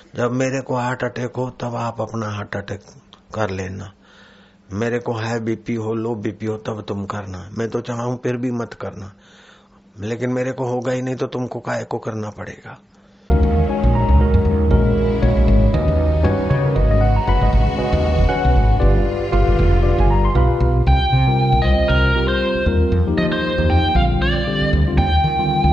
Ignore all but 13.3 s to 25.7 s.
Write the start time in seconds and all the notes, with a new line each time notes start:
Already playing: D#3 F#3 G#3 C#4 F#4 A#4 F5
13.31 D#2
13.43 D#2
13.69 G#3 C#4 F#4 C#5 G#5, muted fretless electric bass stroke
13.83 A#1
13.95 A#5
14.09 C#2
14.20 G#3 C#4 F#4 A#4, muted fretless electric bass stroke
14.34 F#2
14.45 D#2
14.70 A#1 C#3 G#3 A#3 C#4 E4 F#4 A#4
15.22 A#1 G#3 C#4 F#4 C#5
15.37 A#1
15.48 G#1
15.73 D#2 C#3 G3 B3 C#4 D#4 F#4 B4 D#5
15.88 D#2
16.23 G2 C#4 F#4 B4 C#5
16.39 muted fretless electric bass stroke
16.50 C#3 C#5
16.66 A#4
16.75 G#1 G#3 C#4 F#4 B4 D#5
16.91 D#5
17.01 F#5
17.16 A#5
17.27 F#1 C#4 F#4 B4 F#5 B5
17.41 G#1 D#5
17.53 G#1
17.78 C#4 F#4 B4 D#5, muted fretless electric bass stroke
17.93 D#2
18.18 F#1
18.29 C#4 F#4 B4 F#5
18.45 B1
18.56 G#1
18.79 G1 D3 G3 F4 G4 B4 D5
19.32 G1 F4 G4 B4 F5
19.47 G1
19.59 F1
19.83 F4 G4 B4 D5
19.87 F5
19.98 G1 G#5
20.11 A#5
20.25 C6
20.35 B1 F4 G4 B4 F5 B5
20.49 muted fretless electric bass stroke
20.60 B1
20.87 C2 G5
21.13 C3
21.27 G3 C4 F4 A#4
21.52 C2
21.62 C2 G3 C4 F4 C5 D#5
21.78 muted fretless electric bass stroke
21.88 C2 A#4
22.15 G3 C4 F4 G4
22.28 C5
22.55 muted fretless electric bass stroke
22.66 D#2 G3 C4 F4 A#4
22.81 muted fretless electric bass stroke
22.92 F2
23.07 F3 A#3 D#4 G4
23.18 F3 D#5
23.32 C5
23.58 F2 F3 A#3 D#4 G4
23.70 F2 G5
23.84 muted fretless electric bass stroke
23.95 A#1 D3 G3 C4 F4 F5
24.22 D5
24.47 D3 G3 C4 G4
24.61 muted fretless electric bass stroke
24.73 D2
24.87 D3 G3 C4 F4, muted fretless electric bass stroke
24.98 D#2 G5
25.24 D#3
25.39 D3 G3 C4 F4
25.64 D#2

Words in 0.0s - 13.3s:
जब मेरे को हार्ट अटैक हो, तब आप अपना हार्ट अटैक कर लेना। मेरे को हाई बीपी हो लो बीपी हो, तब तुम करना। मैं तो चाहूँ फिर भी मत करना। लेकिन मेरे को होगा ही नहीं तो तुमको काय को करना पड़ेगा?